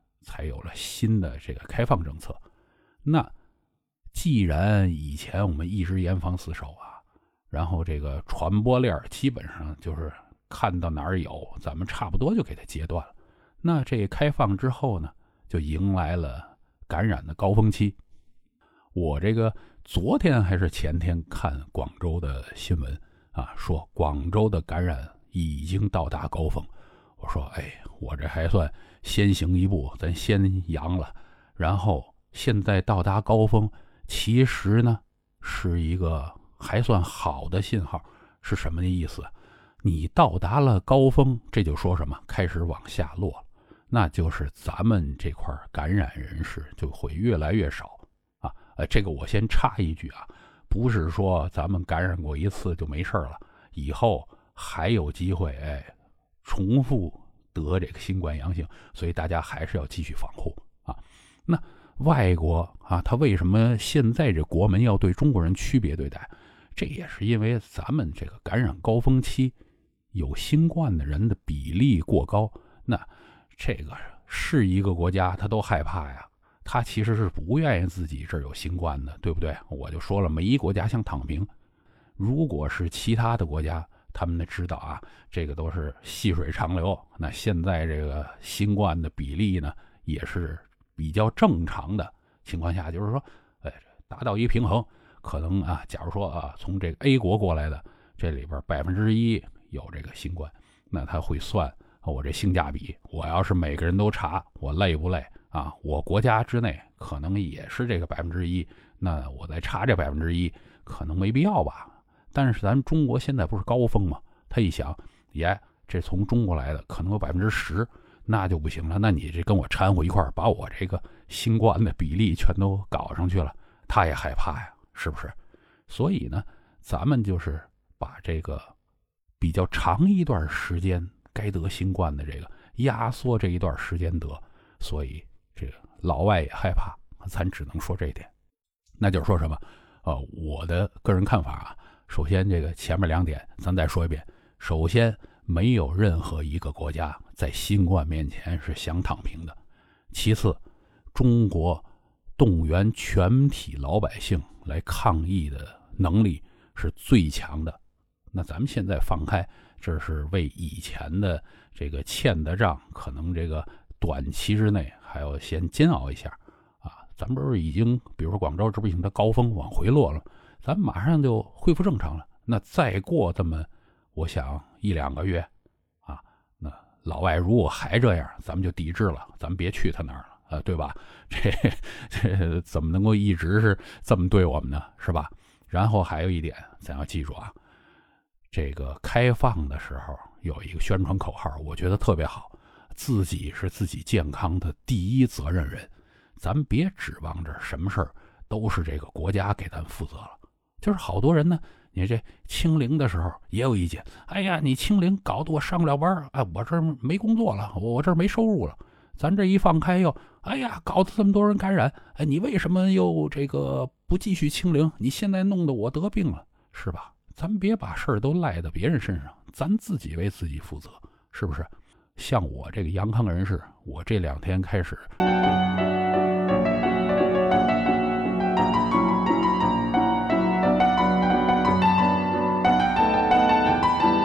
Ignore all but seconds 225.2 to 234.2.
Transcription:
Already playing: B1 F#3 D4 F#4 F#5 G5 A5
225.27 G5
225.43 F#2 F#5
225.78 D4 F#4 E5
226.14 F#3 D4 F#4 D5
226.48 A#1 C#5
226.65 E5
226.83 F#3 C#4 F#4 F#5
227.09 D5
227.18 F#3 C#4 F#4 C#5
227.35 C#5
227.51 A#1 F#5
227.68 E5
227.86 C#4 F#4 F#5
228.25 F#3 C#4 F#4
228.40 G5
228.57 A#1 A#5
228.74 B5
228.91 F#3 C#4 E4 C#6
229.08 B5
229.26 F#3 C#4 E4 A#5
229.43 B5
229.60 A#1 A#5
229.94 C#4 E4 F#5
230.30 F#3 C#4 E4 E5
230.63 B1 D5
230.80 F#5
230.98 F#3 B3 D4 B5
231.22 G5
231.30 F#3 B3 D4 F#5
231.49 F#5
231.65 F#2 B5
231.82 A5
231.98 B3 D4 B5
232.33 F#3 B3 D4
232.65 B1 F#5
232.80 G5
232.96 A3 B3 D#4 A5
233.13 G5
233.31 A3 B3 D#4 F#5
233.49 A5
233.66 E2 G5
233.83 B5
234.00 G3 B3 E4 A5

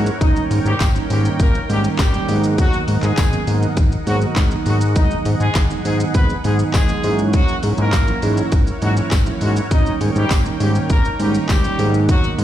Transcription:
Already playing: G#2 E4 A#4 C#5 F#5
0.06 shaker
0.21 G#1 D#3 G3 A#3 C#4 D#4 D#5 G5, kick, closed hi-hat, shaker
0.36 shaker
0.50 G#2, open hi-hat, shaker
0.65 G#2 G3 G4, shaker
0.80 G#1, kick, snare, clap, closed hi-hat, tambourine, shaker
0.95 D#3 G3 A#3 C#4 D#4, shaker
1.10 G#2 D#3 G3 A#3 C#4 D#4 G4, open hi-hat, shaker
1.25 shaker
1.40 G#1 A#3 A#4, kick, closed hi-hat, shaker
1.55 shaker
1.69 G#2 D#3 G3 A#3 C#4 D#4 G4, open hi-hat, shaker
1.84 shaker
1.99 G#1 G3 G4, kick, snare, clap, closed hi-hat, tambourine, shaker
2.14 D#3 G3 A#3 C#4 D#4, shaker
2.28 G#2 D#3 F#3 A#3 B3 D#4 D#5 F#5, open hi-hat, shaker
2.44 shaker
2.58 F#3 F#4, kick, closed hi-hat, shaker
2.73 shaker
2.88 G#2, open hi-hat, shaker
3.03 G#2 G#3 G#4, clap, shaker
3.17 G#1, kick, snare, clap, closed hi-hat, tambourine, shaker
3.32 D#3 F#3 A#3 B3 C#4, shaker
3.47 G#2 D#3 F#3 A#3 B3 D#4, open hi-hat, shaker
3.62 shaker
3.77 G#1, kick, closed hi-hat, shaker
3.92 shaker
4.07 G#2 D#3 F#3 A#3 B3 F#4, open hi-hat, shaker
4.21 shaker
4.36 G#1, kick, snare, clap, closed hi-hat, tambourine, shaker
4.51 D#3 F#3 A#3 B3 D#4, shaker
4.66 G#2 F#3 F#4, open hi-hat, shaker
4.81 shaker
4.96 G#1 D#3 F#3 G#3 B3 D#4 G#4 D#5, kick, closed hi-hat, shaker
5.11 shaker
5.25 G#2, open hi-hat, shaker
5.40 G#2 G#3 G#4, shaker
5.55 G#1, kick, snare, clap, closed hi-hat, tambourine, shaker
5.70 D#3 F#3 G#3 B3 D#4, shaker
5.85 G#2 D#3 F#3 G#3 B3 D#4 G#4, open hi-hat, shaker
6.00 shaker
6.14 G#1 B3 B4, kick, closed hi-hat, shaker
6.30 shaker
6.44 G#2 D#3 F#3 G#3 B3 D#4 G#4, open hi-hat, shaker
6.59 shaker
6.74 G#1 G#3 G#4, kick, snare, clap, closed hi-hat, tambourine, shaker
6.89 D#3 F#3 G#3 B3 D#4, shaker
7.04 G#2 E3 F#3 A#3 C#4 E4 A#4 C#5, open hi-hat, shaker
7.19 shaker
7.33 F#3 F#4, kick, closed hi-hat, shaker
7.48 shaker
7.63 G#2, open hi-hat, shaker
7.78 G#2 A#3 A#4, shaker
7.93 G#1, kick, snare, clap, closed hi-hat, tambourine, shaker
8.08 E3 F#3 A#3 C#4 E4, shaker
8.22 G#2 E3 F#3 A#3 C#4 E4, open hi-hat, shaker
8.37 shaker
8.52 G#1, kick, closed hi-hat, shaker
8.67 shaker
8.82 G#2 E3 F#3 A#3 C#4 E4 F#4, open hi-hat, shaker
8.97 shaker
9.11 G#1, kick, snare, clap, closed hi-hat, tambourine, shaker
9.26 E3 F#3 A#3 C#4 E4, shaker
9.41 G#2 F#3 F#4, open hi-hat, shaker
9.56 shaker
9.71 G#1 D#3 G3 A#3 C#4 D#4 A#4 D#5 G5, kick, closed hi-hat, shaker
9.86 shaker
10.01 G#2, open hi-hat, shaker
10.16 G#2 G3 G4, shaker
10.30 G#1, kick, snare, clap, closed hi-hat, tambourine, shaker
10.45 D#3 G3 A#3 C#4 D#4, shaker
10.60 G#2 D#3 G3 A#3 C#4 D#4 G4, open hi-hat, shaker
10.75 shaker
10.90 G#1 A#3 A#4, kick, closed hi-hat, shaker
11.05 shaker
11.20 G#2 D#3 G3 A#3 C#4 D#4 G4, open hi-hat, shaker
11.34 shaker
11.49 G#1 G3 G4, kick, snare, clap, closed hi-hat, tambourine, shaker
11.64 D#3 G3 A#3 C#4 D#4, shaker
11.79 G#2 D#3 F#3 A#3 B3 D#4 D#5 F#5, open hi-hat, shaker
11.94 shaker
12.09 F#3 F#4, kick, closed hi-hat, shaker
12.24 shaker
12.38 G#2, open hi-hat, shaker

